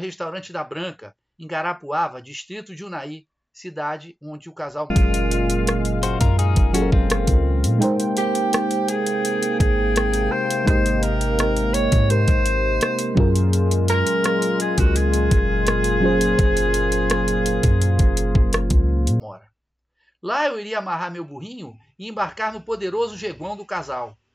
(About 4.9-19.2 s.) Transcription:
Already playing: A#2 F#3 G#3 C#4 F4 G#4 A#4 F5
4.96 F#1, kick, closed hi-hat
5.14 closed hi-hat
5.31 closed hi-hat
5.50 closed hi-hat
5.67 cross-stick, closed hi-hat
5.85 closed hi-hat
6.03 F#4 C5, closed hi-hat
6.21 F#2 F4 A#4, kick, closed hi-hat
6.39 D#4 G#4, closed hi-hat
6.56 F#1, kick, closed hi-hat
6.73 F#3 C#4 F4 F#4 G#4 A4, closed hi-hat
6.82 A#4
6.92 F#1 C4 F4, kick
7.10 cross-stick, closed hi-hat
7.27 C#2, kick, closed hi-hat
7.64 A#2, closed hi-hat
7.79 C3 G#3 A#3 D#4 G5, closed hi-hat
7.83 A#4 C5
8.00 closed hi-hat
8.17 G4, closed hi-hat
8.35 closed hi-hat
8.53 cross-stick, closed hi-hat
8.71 closed hi-hat
8.88 G#4, closed hi-hat
9.06 closed hi-hat
9.25 closed hi-hat
9.43 closed hi-hat
9.60 G#1 G#4, kick, closed hi-hat
9.96 cross-stick, closed hi-hat
10.14 closed hi-hat
10.31 C5
10.51 closed hi-hat
10.65 G#1 G#3 D#4 G4 A#4 C5, kick, closed hi-hat
10.70 D#5
10.86 closed hi-hat
11.03 A#4, closed hi-hat
11.21 closed hi-hat
11.39 cross-stick, closed hi-hat
11.57 closed hi-hat
11.74 C#5, closed hi-hat
11.92 G#2, kick, closed hi-hat
12.09 G#3 D#4 G4 A#4 C5, closed hi-hat
12.28 G#1, kick, closed hi-hat
12.46 closed hi-hat
12.81 cross-stick, closed hi-hat
12.99 closed hi-hat
13.15 F#2 A#2 F#3 G#3 C#4 F4 G#4, kick
13.20 A#4
13.36 closed hi-hat
13.53 closed hi-hat
13.71 closed hi-hat
13.88 A#4, closed hi-hat
14.07 closed hi-hat
14.24 cross-stick, closed hi-hat
14.42 closed hi-hat
14.60 G#4, closed hi-hat
14.78 C#2 F#4, kick, closed hi-hat
14.96 G#4, closed hi-hat
15.13 closed hi-hat
15.31 F#1, kick, closed hi-hat
15.67 cross-stick, closed hi-hat
15.84 closed hi-hat
16.00 F#3 A#3 C#4 F4 G#4
16.05 C5
16.21 closed hi-hat
16.39 F#1, kick, closed hi-hat
16.57 closed hi-hat
16.74 closed hi-hat
16.92 closed hi-hat
17.10 cross-stick, closed hi-hat
17.28 closed hi-hat
17.46 closed hi-hat
17.63 F#2, kick, closed hi-hat
17.82 closed hi-hat
17.99 F#1, kick, closed hi-hat
18.17 closed hi-hat
18.35 F#1, kick
18.53 cross-stick, closed hi-hat
18.70 C#2, kick, closed hi-hat
19.07 A#2, closed hi-hat

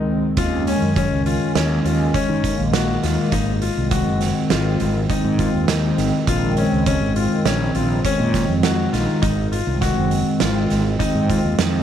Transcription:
Already playing: C#2 D#3 G#3 C4 D#4
0.37 D#2 D#3 G#3 C#4 F4, kick, closed hi-hat
0.67 C#4, closed hi-hat
0.82 F#2
0.96 C#4, kick, closed hi-hat
1.11 C#2 D#3 G#3 C#4
1.26 F4, closed hi-hat
1.55 D#2 C#4, snare, closed hi-hat
1.70 D#3 G#3 C#4
1.85 D#2 F4, closed hi-hat
2.14 C#4, kick, closed hi-hat
2.29 D#3
2.44 D#3 G#3 A#3, kick, closed hi-hat
2.59 A#1
2.73 F#4, snare, closed hi-hat
3.03 D#2 D#3 G#3 A#3 F4, snare, closed hi-hat
3.32 G#1 D#4, kick, closed hi-hat
3.62 F4, closed hi-hat
3.77 C2 D#3 G#3 C4
3.91 F#4, kick, closed hi-hat
4.07 F#1
4.21 snare, closed hi-hat
4.36 D#3 G#3 C4
4.50 G#1 F4, snare, closed hi-hat
4.80 G#1, closed hi-hat
5.10 D#3 G#3 C4 D#4, kick, closed hi-hat
5.25 G#2
5.39 F4, kick, closed hi-hat
5.54 D#2
5.68 D#3 G#3 C4 D#4, snare, closed hi-hat
5.98 G#1, snare, closed hi-hat
6.27 A#1 D#3 G#3 C4 F4, kick, closed hi-hat
6.57 C#4, closed hi-hat
6.72 C#2
6.86 C#4, kick, closed hi-hat
7.01 G#1 D#3 G#3 C4
7.16 F4, closed hi-hat
7.45 A#1 C#4, snare, closed hi-hat
7.60 D#3 G#3 C4
7.75 A#1 F4, closed hi-hat
8.05 C#4, kick, closed hi-hat
8.20 A#2
8.33 D#3 G#3 C4, kick, snare, closed hi-hat
8.49 F2
8.63 F#4, snare, closed hi-hat
8.93 A#1 D#3 G#3 D#4 F4, snare, closed hi-hat
9.22 G#1 D#4, kick, closed hi-hat
9.52 F4, closed hi-hat
9.67 C2 D#3 G#3 C4
9.81 F#4, kick, snare, closed hi-hat
9.97 F#1
10.11 closed hi-hat
10.26 D#3 G#3 C4
10.40 G#1 F4, snare, closed hi-hat
10.70 G#1, snare, closed hi-hat
10.99 D#3 G#3 C4 D#4, kick, closed hi-hat
11.15 G#2
11.30 F4, kick, closed hi-hat
11.45 D#2
11.58 F2 D#3 G#3 C4 D#4, snare, closed hi-hat

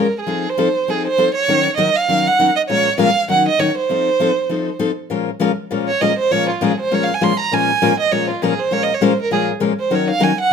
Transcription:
0.00 A#4
0.21 G#4
0.27 F3 C4 D#4 A4
0.50 C5
0.58 F3 C4 D#4 A4
0.88 F3 C4 D#4 G#4 A4
1.08 C5
1.18 F3 C4 D#4 A4
1.35 C#5
1.48 D#3 F#3 C#4 D#4 A#4
1.77 D#3 F#3 C#4 D#4 A#4 D#5
1.97 F5
2.08 D#3 F#3 C#4 D#4 A#4
2.27 F#5
2.39 D#3 F#3 C#4 D#4 A#4
2.56 D#5
2.69 A#2 F3 G#3 C#4 F4 A#4 C#5
2.98 A#2 F3 G#3 C#4 F4 A#4 F5
3.28 D#3 F#3 C#4 D#4 A#4 F#5
3.48 D#5
3.59 D#3 F#3 C#4 D#4 A#4 C#5
3.78 C5
3.89 F3 C4 D#4 A4
4.20 F3 C4 D#4 A4
4.49 F3 C4 D#4 A4
4.79 F3 C4 D#4 A4
5.10 A#2 F3 G#3 C#4 F4 A#4
5.40 A#2 F3 G#3 C#4 F4 A#4
5.71 A#2 F3 G#3 C#4 F4 A#4
5.88 C#5
6.01 A#2 F3 G#3 C#4 F4 A#4 D#5
6.19 C5
6.31 A#2 F3 G#3 C#4 F4 A#4 C#5
6.50 F4
6.61 A#2 F3 G#3 C#4 F4 G#4 A#4
6.81 C5
6.91 A#2 F3 G#3 C#4 F4 A#4 C#5
7.03 F5
7.14 G#5
7.21 A#2 F3 G#3 C#4 F4 A#4 C6
7.40 A#5
7.52 A#2 F3 G#3 C#4 F4 A#4 G#5
7.82 A#2 F3 G#3 C#4 F4 A#4
8.00 D#5
8.11 A#2 F3 G#3 C#4 F4 A#4 C#5
8.30 F4
8.42 A#2 F3 G#3 C#4 F4 G#4 A#4
8.60 C5
8.71 A#2 F3 G#3 C#4 F4 A#4 C#5
8.83 D#5
8.95 C#5
9.01 A#2 F3 G#3 C#4 F4 A#4 C5
9.21 A#4
9.31 A#2 F3 G#3 C#4 F4 G#4 A#4
9.60 A#2 F3 G#3 C#4 F4 A#4
9.80 C5
9.90 D#3 F#3 C#4 D#4 A#4
9.95 C#5
10.10 F5
10.19 D#3 F#3 C#4 D#4 A#4
10.24 G#5
10.41 F#5

